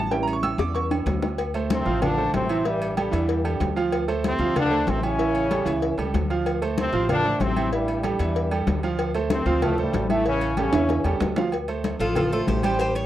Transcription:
Already playing: A1 A5
0.11 G3 C#4 E4 G5, cowbell, high conga
0.23 A#5
0.27 high conga, low agogo
0.33 C#6
0.43 E6, cowbell, high conga, low timbale, low agogo
0.58 E2 D6, cowbell, high bongo, low agogo
0.74 C#6, cowbell, high conga
0.90 low bongo, high conga, high timbale, low agogo
1.06 D2, cowbell, low bongo, high conga, low timbale, low agogo
1.22 low bongo, low timbale, low agogo
1.38 cowbell, high conga, low agogo
1.54 A3 A4 C5, high conga, low agogo
1.70 C3 C4, cowbell, high conga, low timbale, low agogo
1.85 A1 F3 F4 F5, high conga
2.01 D3 F3 D4 F4 F5, cowbell, high conga, low conga, low agogo
2.18 A3 A4 C5, high conga
2.34 A1 C3 C4, cowbell, high conga, low timbale, low agogo
2.49 E3 E4 E5, low agogo
2.65 G2 E3 G3 E4 E5, cowbell, high conga
2.82 high conga, low agogo
2.97 G2 G3 G4 A4, cowbell, high conga, low timbale, low agogo
3.11 E2 E3 E4 E5, cowbell, low agogo
3.29 cowbell, high conga
3.44 G3 G4 A4, high conga, low agogo
3.60 D2, cowbell, high conga, low timbale, low agogo
3.76 F3 F4 F5, high conga, low agogo
3.92 cowbell, high conga, low agogo
4.08 A3 A4 C5, high conga, low agogo
4.24 C3 C4, cowbell, high conga, low timbale, low agogo
4.39 D2 F3 F4 F5, high conga
4.55 D3 F3 D4 F4 F5, cowbell, high conga, low conga, low agogo
4.71 A3 A4 C5, high conga
4.87 A1 C3 C4, cowbell, high conga, low timbale, low agogo
5.02 C#3 E3 C#4 E4 E5, low agogo
5.18 E3 E4 E5, cowbell, high conga
5.35 high conga, low agogo
5.51 G3 G4 A4, cowbell, high conga, low timbale, low agogo
5.65 C#2 E3 E4 E5, cowbell, low agogo
5.82 cowbell, high conga
5.97 C#2 G3 G4 A4, high conga, low agogo
6.14 D2, cowbell, high conga, low timbale, low agogo
6.30 F3 F4 F5, low agogo
6.46 cowbell, high conga, low agogo
6.62 A3 A4 C5, high conga, low agogo
6.78 C3 C4, cowbell, high conga, low timbale, low agogo
6.92 A1 F3 F4 F5, high conga
7.09 D3 F3 D4 F4 F5, cowbell, high conga, low conga, low agogo
7.24 A3 A4 C5, high conga
7.40 A1 C3 C4, cowbell, high conga, low timbale, low agogo
7.56 E3 E4 E5, high conga, low agogo
7.72 G2 E3 G3 E4 E5, cowbell, high conga
7.88 high conga, low agogo
8.03 G2 G3 G4 A4, cowbell, high conga, low timbale, low agogo
8.19 E2 E3 E4 E5, cowbell, low agogo
8.36 cowbell, high conga
8.51 G3 G4 A4, high conga, low agogo
8.67 D2, cowbell, high conga, low timbale, low agogo
8.83 F3 F4 F5, high conga, low agogo
8.99 cowbell, high conga, low agogo
9.15 A3 A4 C5, high conga, low agogo
9.30 C3 C4, cowbell, high conga, low timbale, low agogo
9.46 D2 F3 F4 F5, high conga
9.62 A2 F3 A3 F4 F5, cowbell, high conga, low conga, low agogo
9.78 G2 G3 A3 A4 C5, high conga, low conga
9.93 A1, cowbell, high conga, low timbale, low agogo
10.10 A2 E3 A3 E4 E5, high conga, low agogo
10.26 C#3 E3 C#4 E4 E5, cowbell, high conga
10.41 high conga, low agogo
10.57 C#3 G3 C#4 G4 A4, cowbell, high conga, low timbale, low agogo
10.72 E2 E3 E4 E5, cowbell, high timbale, low agogo
10.89 cowbell, high bongo, high conga, high timbale
11.04 E2 G3 G4 A4, high bongo, high conga, low agogo
11.20 D2, cowbell, low bongo, high conga, low timbale, low agogo
11.36 F3 F4 F5, low bongo, high conga, low timbale, low agogo
11.52 cowbell, high conga, low agogo
11.68 A3 A4 C5, high conga, low agogo
11.84 cowbell, high conga, low timbale, low agogo
11.99 A1 F3 F4 A4 F5, high conga
12.15 F3 F4 A4 F5, cowbell, high conga, low conga, low agogo
12.32 A3 F4 A4 C5, high conga
12.47 A1 G4 C5, cowbell, high conga, low timbale, low agogo
12.63 G3 G4 C5 G5, high conga, low agogo
12.79 G3 G4 C5 G5, cowbell, high conga
12.95 C#5, high conga, low agogo

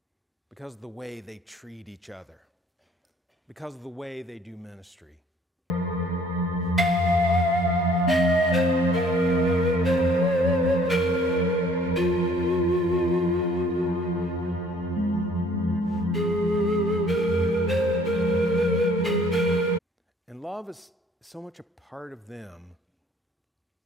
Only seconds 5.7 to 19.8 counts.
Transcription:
Already playing: F2 F3
6.78 F5
8.07 C4 D#5
8.53 C5
8.93 A#4
9.85 C5
10.90 A#4
11.96 F4
14.89 F2 F3
14.97 G#3
16.15 G#4
17.08 A#4
17.68 C5
18.05 A#4
19.04 G#4
19.31 A#4

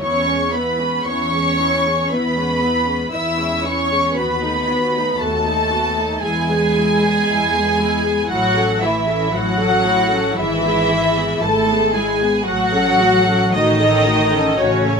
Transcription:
0.00 E2 B3 C#4 E4 C#5 C#6
0.27 G#3 C#4
0.53 B3 E4 B4 B5
0.80 G#3 C#4
1.06 E2 B3 C#4 E4 C#5 C#6
1.33 G#3 C#4
1.59 B3 E4
1.85 G#3 C#4
2.12 E2 B3 E4 B4 B5
2.37 G#3 C#4
2.63 B3 E4
2.88 G#3 C#4
3.13 E2 B3 E4 E5 E6
3.39 G#3 C#4
3.64 B3 C#4 E4 C#5 C#6
3.91 G#3 C#4
4.16 D#2 B3 F#4 B4 B5
4.43 A3 D#4
4.69 B3 F#4
4.95 A3 D#4
5.20 D#2 A3 B3 F#4 A4 A5
5.46 A3 D#4
5.72 B3 F#4
5.97 A3 D#4
6.23 E2 G#3 E4 G#4 G#5
6.50 B3 G#4
6.76 G#3 E4
7.03 B3 G#4
7.27 E2 G#3 E4
7.54 B3 G#4
7.80 G#3 E4
8.05 B3 G#4
8.29 A1 F#3 A3 E4 F#4 F#5
8.55 C#4 A4
8.81 E3 A3 E4 E5
9.08 C#4 A4
9.33 A1 F#3 A3 E4 F#4 F#5
9.59 C#4 A4
9.85 A3 E4
10.12 C#4 A4
10.37 G#1 E3 G#3 E4 E5
10.64 B3 G#4
10.90 G#3 E4
11.16 B3 G#4
11.41 G#1 G#3 A3 E4 A4 A5
11.69 B3 G#4
11.94 G#3 E4 G#4 G#5
12.20 B3 G#4
12.46 A1 F#3 A3 F#4 F#5
12.74 C#4 A4
13.00 A3 F#4
13.27 C#4 A4
13.53 A1 D#3 A3 D#4 F#4 D#5
13.80 C#4 A4
14.06 A3 F#4
14.33 C#4 A4
14.59 A1 C#3 A3 C#4 F#4 C#5
14.86 C#4 A4

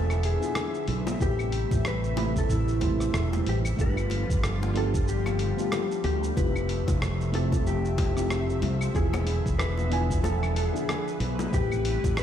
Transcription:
Already playing: E1 D3 F3 B3 D4 E4 F4 G#4 A4 E5 G#5
0.10 cross-stick, cabasa, claves
0.23 G#4, open hi-hat
0.40 B3 D4 E4 F4 G#4, cabasa
0.55 cross-stick, high bongo, cabasa
0.74 cabasa
0.88 B1, open hi-hat
1.07 high bongo, cabasa
1.19 A1 C3 G3 A3 C4 E4 G4 B4, kick, cabasa
1.39 cabasa, claves
1.52 open hi-hat
1.71 A1, kick, high bongo, cabasa
1.85 B4, cross-stick, cabasa
2.04 cabasa
2.16 A3 C4 E4 G4 B4, open hi-hat, high bongo
2.36 A4, kick, cabasa
2.50 A1 E4, kick, cabasa
2.68 cabasa
2.80 A3 C4 E4 G4 C5, kick, open hi-hat, high bongo
3.00 cross-stick, cabasa
3.14 E1, cross-stick, cabasa
3.33 high bongo, cabasa
3.46 A1 G4, open hi-hat
3.65 cabasa, claves
3.77 G1 D3 F3 A3 B3 D4 F4 G4, kick, cabasa
3.81 B4
3.97 cabasa, claves
4.10 open hi-hat, high bongo
4.29 G1, kick, cabasa
4.43 cross-stick, cabasa
4.62 high bongo, cabasa
4.73 A3 B3 D4 F4 G4, open hi-hat
4.77 A4
4.94 kick, cabasa
5.08 G4, cabasa
5.26 cross-stick, high bongo, cabasa, claves
5.39 open hi-hat
5.57 A3 B3 D4 F4 G4, cabasa
5.72 cross-stick, high bongo, cabasa
5.91 cabasa
6.04 D2 G4, open hi-hat
6.24 cabasa
6.35 F1 C3 F3 A3 C4 E4 F4 G4 B4 E5, kick, high bongo, cabasa
6.56 cabasa, claves
6.69 open hi-hat
6.87 F1, kick, high bongo, cabasa
7.02 cross-stick, cabasa
7.21 cabasa
7.32 A3 C4 E4 F4 G4 A4, open hi-hat
7.52 kick, high bongo, cabasa
7.65 F1 G4, cabasa
7.85 cabasa
7.98 kick, open hi-hat, high bongo
8.15 A3 C4 E4 F4 G4, cross-stick, cabasa
8.30 cross-stick, cabasa
8.50 cabasa
8.62 C2, open hi-hat, high bongo
8.81 cabasa, claves
8.94 E1 D3 B3 D4 E4 F4 G#4 B4, kick, cabasa
9.13 high bongo, cabasa, claves
9.27 open hi-hat
9.46 E1, kick, cabasa
9.59 B4, cross-stick, cabasa
9.77 high bongo, cabasa
9.90 B3 D4 E4 F4 G#5, open hi-hat
10.10 kick, cabasa
10.24 A4, high bongo, cabasa
10.43 cross-stick, cabasa, claves
10.56 G#4, open hi-hat
10.73 B3 D4 E4 F4 G#4, cabasa
10.89 cross-stick, high bongo, cabasa
11.08 cabasa
11.20 B1, open hi-hat
11.39 high bongo, cabasa
11.51 A1 C3 G3 A3 C4 E4 G4 B4, kick, cabasa
11.72 cabasa, claves
11.85 open hi-hat
12.04 A1, kick, high bongo, cabasa
12.17 B4, cross-stick, cabasa

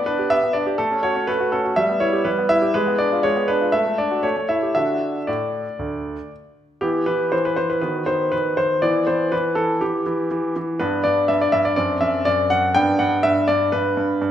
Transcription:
Already playing: B3 D5
0.06 D4 B4
0.19 G4
0.30 B3 E5
0.43 B3
0.53 D4 D5
0.67 G4
0.78 A3 A4
0.91 C#4
1.03 F#4 C#5
1.16 C#4
1.27 A3 B4
1.40 F#4
1.52 C#4 A4
1.65 F#4
1.76 G3 E5
1.89 B3
2.00 E4 C#5
2.13 G4
2.25 G3 B4
2.38 B3
2.49 E4 E5
2.62 G4
2.74 G#3 B4
2.87 B3
2.98 D4 D5
3.12 F4
3.23 G#3 C#5
3.36 B3
3.48 D4 B4
3.61 F4
3.72 A3 E5
3.86 A3
3.98 D4 D5
4.11 F#4
4.23 A3 C#5
4.37 A3
4.49 E4 E5
4.63 G4
4.75 D3 D4 F#4 E5
5.27 A2 D5
5.79 D2
6.81 E3 B3 E4 G4
7.06 E3 B4
7.32 E3 C5
7.45 B4
7.56 E3 C5
7.70 B4
7.81 D#3 B3 F#4 B4
8.06 D#3 C5
8.32 D#3 B4
8.57 D#3 C5
8.82 E3 B3 E4 D5
9.07 E3 C5
9.32 E3 B4
9.55 E3 A4
9.81 E3 G4
10.06 E3
10.31 E3
10.56 E3
10.80 G2 B3 D4 B4
11.04 G2 D5
11.28 G2 E5
11.41 D5
11.52 G2 E5
11.65 D5
11.76 F#2 C4 D4 D5
12.01 F#2 E5
12.25 F#2 D5
12.50 F#2 F#5
12.75 G2 B3 D4 G5
12.99 G2 F#5
13.23 G2 E5
13.48 G2 D5
13.72 G2 B4
13.97 G2
14.22 G2

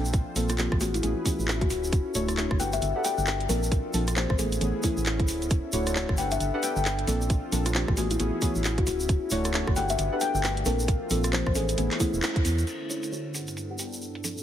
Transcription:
Already playing: A#1 D4 F4 A4 C5
0.05 shaker
0.13 kick, closed hi-hat, shaker
0.36 A#1 F3 A#3 C4 D4 A4, open hi-hat, shaker
0.49 F4, cross-stick, closed hi-hat, shaker
0.58 F3 A#3 C4 D4 F4 G4, clap, shaker
0.72 A1, kick, cross-stick
0.81 E3 A3 B3 C#4 E4 F#4 G#4 B4, open hi-hat, shaker
0.94 E4, closed hi-hat, shaker
1.03 A1 E3 A3 B3 C#4 E4 G#4, closed hi-hat, shaker
1.25 E3 A3 B3 C#4 G#4, kick, open hi-hat, shaker
1.39 A1, shaker
1.48 clap, shaker
1.61 F#4, kick, closed hi-hat
1.70 D1 F#4, open hi-hat, shaker
1.84 shaker
1.92 A4, kick, closed hi-hat, shaker
2.15 D1 A3 D4 E4 F#4 C#5, open hi-hat, shaker
2.28 cross-stick, closed hi-hat, shaker
2.37 A3 D4 E4 F#4 C#5, clap, shaker
2.51 G1, kick, cross-stick
2.60 B3 D4 G4 A4 B4 F#5 G5, open hi-hat, shaker
2.72 E5, closed hi-hat, shaker
2.82 G1, closed hi-hat, shaker
2.96 D4 G4 A4 B4 F#5
3.04 D4 G4 A4 B4 G5, open hi-hat, shaker
3.18 G1 G5, shaker
3.26 clap, shaker
3.40 closed hi-hat
3.49 A#1 F3 A#3 C4 D4 F4 A4 A#4, open hi-hat, shaker
3.63 shaker
3.71 kick, closed hi-hat, shaker
3.94 A#1 F3 A#3 C4 D4 A4, open hi-hat, shaker
4.08 cross-stick, closed hi-hat, shaker
4.16 F3 A#3 C4 D4 G4 C5, clap, shaker
4.30 A1 C5, kick, cross-stick
4.39 E3 A3 B3 C#4 E4 G#4 A4, open hi-hat, shaker
4.52 closed hi-hat, shaker
4.61 A1 E3 A3 B3 C#4 G#4, closed hi-hat, shaker
4.83 E3 A3 B3 C#4 E4 G#4, kick, open hi-hat, shaker
4.97 A1, shaker
5.06 clap, shaker
5.20 kick, closed hi-hat
5.28 D1, open hi-hat, shaker
5.42 closed hi-hat, shaker
5.50 A4, kick, closed hi-hat, shaker
5.73 D1 A3 D4 E4 F#4 C#5, open hi-hat, shaker
5.87 cross-stick, closed hi-hat, shaker
5.96 A3 D4 E4 F#4 C#5, clap, shaker
6.09 G1, kick, cross-stick
6.17 B3 D4 G4 A4 B4 F#5 G5, open hi-hat, shaker
6.31 E5, closed hi-hat, shaker
6.40 G1, closed hi-hat, shaker
6.54 D4 G4 A4 B4 F#5
6.63 D4 G4 A4 B4 G5, open hi-hat, shaker
6.76 G1 G5, shaker
6.85 clap, shaker
6.99 closed hi-hat
7.07 A#1 F3 A#3 C4 D4 F4 A4, open hi-hat, shaker
7.21 shaker
7.30 kick, closed hi-hat, shaker
7.52 A#1 F3 A#3 C4 D4 A4, open hi-hat, shaker
7.66 F4, cross-stick, closed hi-hat, shaker
7.75 F3 A#3 C4 D4 F4 G4, clap, shaker
7.88 A1, kick, cross-stick
7.97 E3 A3 B3 C#4 E4 F#4 G#4, open hi-hat, shaker
8.11 E4, closed hi-hat, shaker
8.19 A1 E3 A3 B3 C#4 E4 G#4, closed hi-hat, shaker
8.42 E3 A3 B3 C#4 G#4, kick, open hi-hat, shaker
8.55 A1, shaker
8.64 clap, shaker
8.78 F#4, kick, closed hi-hat
8.87 D1 F#4, open hi-hat, shaker
9.00 shaker
9.09 A3 C#4, kick, closed hi-hat, shaker
9.30 D1 A3 D4 E4 F#4 C#5, open hi-hat, shaker
9.44 cross-stick, closed hi-hat, shaker
9.53 A3 D4 E4 F#4 C#5, clap, shaker
9.67 G1, kick, cross-stick
9.76 B3 D4 G4 A4 B4 F#5 G5, open hi-hat, shaker
9.89 E5, closed hi-hat, shaker
9.98 G1, closed hi-hat, shaker
10.12 D4 G4 A4 B4 F#5
10.21 D4 G4 A4 B4 G5, open hi-hat, shaker
10.35 G1 G5, shaker
10.43 clap, shaker
10.57 closed hi-hat
10.65 A#1 F3 A#3 C4 D4 F4 A4 A#4, open hi-hat, shaker
10.79 shaker
10.88 kick, closed hi-hat
11.10 A#1 F3 A#3 C4 D4 A4, open hi-hat, shaker
11.24 cross-stick, closed hi-hat, shaker
11.33 F3 A#3 C4 D4 G4 C5, clap, shaker
11.46 A1 C5, kick, cross-stick
11.55 E3 G#3 A3 B3 C#4 E4 G#4 A4, open hi-hat, shaker
11.69 closed hi-hat, shaker
11.78 A1 E3 A3 B3 C#4 G#4, closed hi-hat, shaker
11.91 clap, closed hi-hat
12.00 E3 A3 B3 C#4 E4 G#4, kick, open hi-hat, shaker
12.14 E1, shaker
12.22 clap, shaker
12.36 kick, closed hi-hat
12.45 E2, open hi-hat, shaker
12.58 closed hi-hat, shaker
12.67 D3 A3 C#4 E4, closed hi-hat, crash, shaker
12.90 A3 D4 E4 F#4 C#5, open hi-hat, shaker
13.03 closed hi-hat, shaker
13.12 A3 D4 E4 F#4 C#5, shaker
13.34 G2 B3 D4 G4 A4 B4 F#5, open hi-hat, shaker
13.47 closed hi-hat, shaker
13.57 closed hi-hat, shaker
13.70 D4 G4 A4 B4 F#5
13.79 D4 G4 A4 B4 G5, open hi-hat, shaker
13.93 shaker
14.02 shaker
14.15 closed hi-hat
14.24 A#2 F3 A#3 C4 D4 F4 A4, open hi-hat, shaker
14.37 shaker

